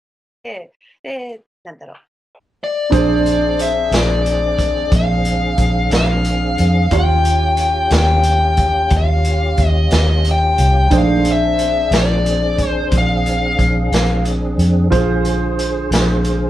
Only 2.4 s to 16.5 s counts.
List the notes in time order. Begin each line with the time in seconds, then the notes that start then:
2.64 D5
2.90 A#1 C4 D4 G#4 C5, kick, closed hi-hat
3.26 closed hi-hat
3.59 E5, closed hi-hat
3.91 A#1, snare, closed hi-hat
3.96 D5
4.26 closed hi-hat
4.59 kick, closed hi-hat
4.92 A#1, kick, closed hi-hat
4.96 F5
5.25 closed hi-hat
5.58 A#1, kick, closed hi-hat
5.91 A#1, snare, closed hi-hat
5.96 F5
6.25 closed hi-hat
6.58 F2, closed hi-hat
6.91 D#2 C#4 F4 G4 C#5, kick, closed hi-hat
6.96 G5
7.25 closed hi-hat
7.57 closed hi-hat
7.91 D#2, snare, closed hi-hat
7.98 G5
8.23 closed hi-hat
8.57 kick, closed hi-hat
8.90 D#2, kick, closed hi-hat
8.97 F5
9.25 closed hi-hat
9.58 D#2, kick, closed hi-hat
9.67 D#5
9.91 D#2, snare, closed hi-hat
9.95 D#5
10.25 closed hi-hat
10.31 G5
10.58 C2, closed hi-hat
10.90 A#1 D#3 A3 D4 G#4 C5, kick, closed hi-hat
10.98 F5
11.24 C4 D4 G#4, closed hi-hat
11.32 E5
11.59 closed hi-hat
11.91 A#1, snare, closed hi-hat
11.98 D5
12.26 closed hi-hat
12.58 kick, closed hi-hat
12.68 C5
12.91 A#1, kick, closed hi-hat
12.98 F5
13.26 closed hi-hat
13.59 A#1, kick, closed hi-hat
13.92 A#1, snare, closed hi-hat
14.25 closed hi-hat
14.58 F2, closed hi-hat
14.90 A#1 D3 F4 G#4 C5, kick, closed hi-hat
15.25 closed hi-hat
15.59 closed hi-hat
15.91 A#1, snare, closed hi-hat
16.25 closed hi-hat